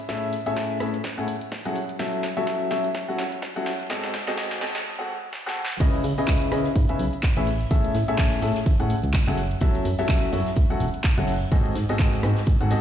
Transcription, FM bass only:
5.80 5.90 C#2 loud
6.04 6.13 C#3 medium
6.28 6.37 C#2 medium
6.52 6.61 C#3 loud
6.76 6.85 G#2 medium
6.99 7.09 B1 medium
7.37 7.66 A1 medium
7.71 7.80 A1 loud
7.95 8.04 A2 medium
8.18 8.28 A1 medium
8.42 8.51 A2 medium
8.66 8.75 A1 loud
8.80 8.95 A2 medium
9.03 9.19 C#2 medium
9.27 9.56 F#1 medium
9.61 9.71 F#1 loud
9.85 9.94 F#2 medium
10.09 10.18 F#1 medium
10.33 10.42 F#2 loud
10.57 10.66 C#2 medium
10.80 10.90 E1 medium
11.18 11.47 F#1 medium
11.52 11.61 G#1 loud
11.75 11.85 G#2 medium
11.99 12.09 G#1 loud
12.23 12.32 G#2 medium
12.47 12.56 G#1 loud
12.61 12.76 G#2 medium

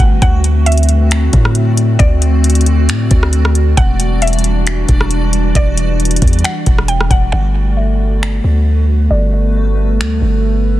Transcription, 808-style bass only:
0.00 0.21 G1 loud
0.22 1.29 D2 loud
1.33 1.97 A2 loud
2.00 2.90 D2 loud
2.89 3.10 A2 loud
3.11 3.75 D2 loud
3.78 4.85 E1 loud
4.89 5.53 E1 loud
5.55 6.19 E1 loud
6.22 6.43 E2 loud
6.67 7.09 E1 loud
7.11 7.32 E1 loud
7.33 8.40 G1 loud
8.44 9.08 D2 loud
9.11 10.01 G1 loud
10.00 10.21 D2 medium
10.22 10.80 G1 loud

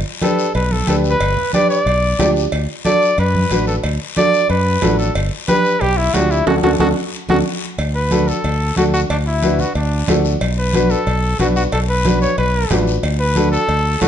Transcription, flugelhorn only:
0.23 0.53 A4 medium
0.55 0.74 B4 medium
0.72 0.88 A4 medium
0.89 0.96 A4 medium
1.10 1.51 B4 medium
1.54 1.69 D5 loud
1.70 2.32 D5 loud
2.86 3.16 D5 loud
3.20 3.65 B4 medium
3.68 3.75 A4 medium
4.18 4.48 D5 loud
4.50 4.96 B4 medium
4.99 5.14 A4 medium
5.48 5.83 B4 loud
5.81 5.99 G4 loud
5.97 6.16 E4 medium
6.14 6.32 F#4 medium
6.31 6.47 E4 loud
6.48 6.55 F#4 medium
6.63 6.71 F#4 medium
6.80 6.88 F#4 medium
7.30 7.38 F#4 medium
7.95 8.30 B4 medium
8.28 8.77 A4 medium
8.77 8.85 F#4 medium
8.94 9.01 F#4 loud
9.10 9.18 D4 medium
9.27 9.62 E4 medium
9.60 9.75 F#4 medium
9.76 10.21 D4 medium
10.59 10.92 B4 medium
10.91 11.40 A4 loud
11.40 11.47 F#4 medium
11.56 11.64 F#4 medium
11.73 11.80 A4 medium
11.89 12.20 B4 medium
12.22 12.37 C#5 medium
12.38 12.84 B4 medium
13.20 13.50 B4 medium
13.52 13.98 A4 loud
14.02 14.08 F#4 medium

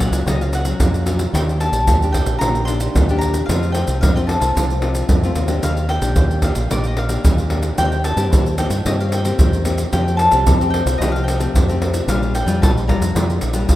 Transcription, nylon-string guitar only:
0.00 0.24 A#2 medium
0.00 0.22 F#3 medium
0.00 0.22 C#4 medium
0.00 0.22 F4 medium
0.26 0.78 A#2 medium
0.26 0.62 F#3 medium
0.26 0.63 C#4 medium
0.26 0.63 F4 medium
0.65 1.02 F#3 medium
0.65 1.03 C#4 medium
0.80 1.31 A#2 medium
1.06 1.22 F#3 medium
1.06 1.22 C#4 medium
1.06 1.23 F4 medium
1.34 1.85 D#3 medium
1.34 1.57 A#3 medium
1.34 1.57 D4 medium
1.34 1.57 G4 medium
1.60 1.97 A#3 medium
1.60 1.97 D4 medium
1.60 1.97 G4 medium
1.88 2.39 A#2 medium
2.02 2.38 A#3 medium
2.02 2.38 D4 medium
2.02 2.38 G4 medium
2.41 2.92 D#3 medium
2.41 2.64 A#3 medium
2.41 2.64 D4 soft
2.41 2.65 G4 medium
2.67 3.04 A#3 medium
2.67 3.04 D4 medium
2.67 3.04 G4 medium
2.96 3.47 A#2 medium
3.09 3.45 A#3 medium
3.09 3.45 D4 medium
3.09 3.45 G4 medium
3.49 4.00 F3 medium
3.49 3.72 A3 medium
3.49 3.72 C4 soft
3.49 3.72 F4 medium
3.75 4.01 A3 medium
3.75 4.01 C4 medium
3.75 4.01 F4 medium
4.02 4.53 C3 medium
4.16 4.39 A3 medium
4.16 4.39 C4 medium
4.16 4.39 F4 medium
4.41 4.51 A3 medium
4.41 4.51 C4 medium
4.41 4.51 F4 medium
4.54 5.07 F3 medium
4.54 4.78 A3 soft
4.54 4.78 C4 medium
4.54 4.78 F4 medium
4.81 5.08 A3 medium
4.81 5.08 C4 medium
4.81 5.08 F4 medium
5.09 5.60 C3 medium
5.24 5.46 A3 medium
5.24 5.46 C4 medium
5.24 5.46 F4 medium
5.48 5.85 A#3 medium
5.48 5.85 D4 medium
5.48 5.86 G4 medium
5.64 6.15 D#3 medium
6.02 6.39 A#3 medium
6.02 6.39 D4 medium
6.02 6.39 G4 medium
6.18 6.68 A#2 medium
6.43 6.59 A#3 medium
6.43 6.60 D4 medium
6.43 6.60 G4 medium
6.70 7.22 D#3 medium
6.70 6.96 A#3 medium
6.70 6.96 D4 soft
6.70 6.96 G4 medium
7.10 7.47 A#3 medium
7.10 7.47 D4 medium
7.10 7.47 G4 medium
7.25 7.76 A#2 medium
7.50 7.67 A#3 medium
7.50 7.67 D4 medium
7.50 7.67 G4 medium
7.79 8.30 D#3 medium
7.79 8.15 A#3 medium
7.79 8.15 C4 medium
7.79 8.15 G4 medium
8.17 8.54 A#3 medium
8.17 8.54 C4 medium
8.17 8.54 G4 medium
8.33 8.83 D#3 medium
8.59 8.75 A#3 medium
8.59 8.75 C4 medium
8.59 8.75 G4 medium
8.86 9.37 D#3 medium
8.86 9.22 A#3 medium
8.86 9.22 C4 medium
8.86 9.22 G4 medium
9.25 9.61 A#3 medium
9.25 9.62 C4 medium
9.25 9.62 G4 medium
9.40 9.90 D#3 medium
9.66 9.82 A#3 medium
9.66 9.82 C4 medium
9.66 9.82 G4 medium
9.92 10.44 F3 medium
9.92 10.18 A3 medium
9.92 10.18 C4 medium
9.92 10.19 G4 medium
10.31 10.55 A3 medium
10.31 10.55 C4 medium
10.31 10.55 G4 medium
10.47 10.98 C3 medium
10.61 10.96 A3 medium
10.61 10.97 C4 medium
10.61 10.97 G4 medium
11.00 11.52 F3 medium
11.00 11.26 A3 medium
11.00 11.26 C4 medium
11.00 11.26 G4 medium
11.39 11.63 A3 medium
11.39 11.63 C4 medium
11.39 11.63 G4 medium
11.55 12.06 C3 medium
11.68 12.04 A3 medium
11.68 12.04 C4 medium
11.68 12.05 G4 medium
12.07 12.59 A#2 medium
12.07 12.33 G3 medium
12.07 12.33 D4 medium
12.07 12.33 F4 medium
12.46 12.83 G3 medium
12.46 12.84 D4 medium
12.46 12.84 F4 medium
12.62 13.13 F3 medium
12.87 13.04 G3 medium
12.87 13.04 D4 medium
12.87 13.04 F4 medium
13.15 13.66 A#2 medium
13.15 13.41 G3 medium
13.15 13.41 D4 medium
13.15 13.41 F4 medium
13.54 13.76 G3 medium
13.54 13.76 D4 medium
13.54 13.76 F4 medium
13.68 13.76 F3 medium

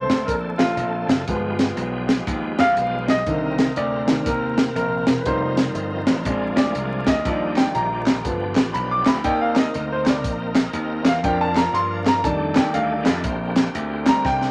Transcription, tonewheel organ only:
0.00 1.24 D3 medium
0.00 1.24 A3 medium
0.00 1.24 C4 medium
0.00 1.24 A4 medium
1.28 3.23 F3 medium
1.28 3.23 G#3 medium
1.28 3.23 B3 medium
1.28 3.23 G4 medium
3.27 5.23 C3 medium
3.27 5.23 A#3 medium
3.27 5.22 C4 medium
3.27 5.22 A#4 medium
5.27 6.24 F3 medium
5.27 6.25 C4 medium
5.27 6.24 D#4 medium
5.27 6.24 A#4 medium
6.26 7.24 F3 medium
6.26 7.24 A#3 medium
6.26 7.24 D4 medium
6.26 7.24 G#4 medium
7.25 8.23 D#3 medium
7.25 8.24 F3 medium
7.25 8.24 D4 medium
7.25 7.33 F4 medium
7.32 8.25 G4 medium
8.26 9.23 F3 medium
8.26 8.33 A3 soft
8.26 9.23 D4 medium
8.26 9.24 G4 medium
8.32 9.27 B3 medium
9.24 11.20 A#3 medium
9.24 11.21 C4 medium
9.24 11.20 D#4 medium
9.24 11.21 A#4 medium
11.23 12.22 F3 medium
11.23 12.23 A#3 medium
11.23 12.23 D4 medium
11.23 12.22 A#4 medium
12.24 13.23 D#3 medium
12.24 13.23 A3 medium
12.24 13.23 D4 medium
12.24 13.23 G4 medium
13.24 14.50 D3 medium
13.24 14.50 A#3 medium
13.24 14.50 C4 medium
13.24 13.32 F4 medium
13.30 14.50 G4 medium

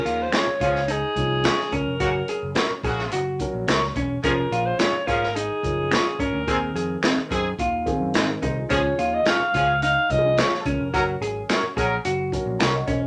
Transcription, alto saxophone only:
0.00 0.24 A#4 medium
0.22 0.37 C5 medium
0.36 0.93 C#5 loud
0.91 1.75 G#4 loud
1.74 2.57 A#4 medium
4.24 4.67 A#4 loud
4.66 4.81 C5 loud
4.79 5.08 C#5 loud
5.07 5.37 A#4 medium
5.35 6.21 G#4 medium
6.20 7.03 A#4 medium
8.71 9.16 C#5 loud
9.14 9.29 D#5 loud
9.28 9.82 F5 loud
9.83 10.13 F5 loud
10.11 10.41 D#5 medium
10.40 10.62 C#5 medium
10.60 10.70 A4 medium
10.68 11.22 A#4 medium

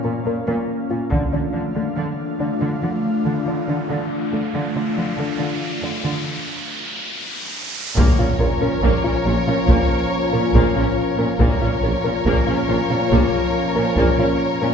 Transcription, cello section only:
0.04 0.12 A#2 soft
0.27 0.35 A#2 soft
0.48 0.56 A#2 medium
0.91 0.99 A#2 soft
1.12 1.20 D3 medium
1.33 1.41 D3 soft
1.55 1.63 D3 soft
1.76 1.84 D3 soft
1.96 2.04 D3 medium
2.39 2.47 D3 soft
2.61 2.69 D3 medium
2.83 2.91 D3 soft
3.26 3.34 D3 soft
3.46 3.54 D3 soft
3.68 3.76 D3 soft
3.90 3.98 D3 medium
4.33 4.41 D3 soft
4.54 4.62 D3 soft
4.75 4.83 D3 soft
4.97 5.05 D3 soft
5.18 5.26 D3 soft
5.39 5.47 D3 soft
5.83 5.91 D3 soft
6.03 6.11 D3 soft
7.96 8.04 A#2 medium
8.18 8.26 A#2 soft
8.40 8.48 A#2 soft
8.62 8.70 A#2 soft
8.83 8.91 A#2 medium
9.04 9.12 A#2 soft
9.26 9.34 A#2 soft
9.47 9.55 A#2 soft
9.68 9.76 A#2 medium
10.33 10.41 A#2 soft
10.55 10.63 A#2 medium
10.77 10.85 A#2 soft
11.19 11.27 A#2 soft
11.41 11.49 A#2 medium
11.62 11.70 A#2 soft
11.83 11.91 A#2 soft
12.05 12.13 A#2 soft
12.27 12.35 A#2 medium
12.48 12.56 A#2 soft
12.70 12.78 A#2 soft
12.91 12.99 A#2 soft
13.12 13.20 A#2 medium
13.76 13.84 A#2 soft
13.97 14.05 A#2 medium
14.18 14.26 A#2 soft
14.62 14.70 A#2 medium

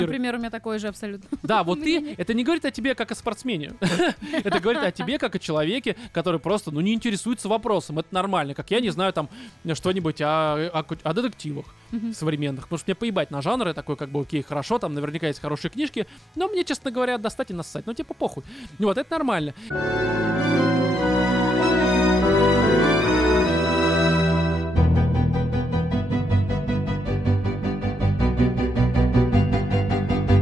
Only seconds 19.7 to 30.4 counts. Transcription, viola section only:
19.70 20.95 F#4 medium
19.75 20.95 C4 medium
20.98 22.58 B3 medium
20.98 22.17 D#4 medium
22.22 22.60 E4 medium
22.62 23.01 C4 medium
22.62 23.01 F#4 medium
23.03 24.52 B3 medium
23.03 23.43 A4 medium
23.46 24.52 G4 medium
24.76 24.84 B3 medium
24.96 25.03 B3 soft
25.15 25.22 B3 soft
25.33 25.41 B3 soft
25.53 25.60 B3 medium
25.73 25.80 B3 soft
25.92 26.00 B3 medium
26.12 26.20 B3 soft
26.31 26.38 B3 medium
26.50 26.58 B3 soft
26.68 26.76 B3 medium
26.87 26.95 B3 soft
27.07 27.14 B3 medium
27.26 27.33 B3 soft
27.44 27.52 B3 medium
27.63 27.71 B3 medium
27.82 27.89 B3 medium
28.01 28.08 B3 medium
28.20 28.27 B3 medium
28.38 28.46 B3 medium
28.58 28.65 B3 medium
28.75 28.83 B3 medium
28.95 29.03 B3 medium
29.14 29.22 B3 medium
29.33 29.40 B3 medium
29.53 29.60 B3 medium
29.71 29.78 B3 medium
29.90 29.98 B3 medium
30.09 30.17 B3 medium
30.28 30.36 B3 medium

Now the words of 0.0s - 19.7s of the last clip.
например, у меня такой же абсолютно. Да, вот ты, это не говорит о тебе как о спортсмене. Это говорит о тебе как о человеке, который просто, ну, не интересуется вопросом. Это нормально. Как я не знаю там что-нибудь о, о, о детективах современных. Потому что мне поебать на жанры, такой как бы, окей, хорошо, там наверняка есть хорошие книжки, но мне, честно говоря, достать и нассать. Ну, типа, похуй. Ну, вот это нормально.